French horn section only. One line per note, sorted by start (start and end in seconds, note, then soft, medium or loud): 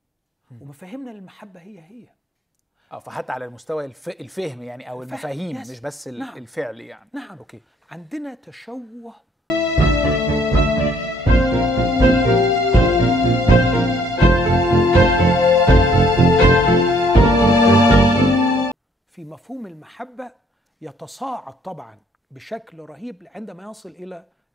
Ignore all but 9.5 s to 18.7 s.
9.50 9.78 E4 medium
9.78 10.02 D4 medium
10.04 11.02 A3 medium
11.27 12.21 C4 medium
12.25 12.74 G4 medium
12.73 12.98 F4 medium
12.99 13.97 C4 medium
14.20 15.15 F4 medium
15.19 15.68 C5 medium
15.67 16.16 A4 loud
16.18 16.66 A4 medium
16.68 17.16 F4 medium
17.16 18.16 A#3 loud
18.15 18.65 C4 medium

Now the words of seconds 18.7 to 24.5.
في مفهوم المحبة يتصاعد طبعا بشكل رهيب عندما يصل إلى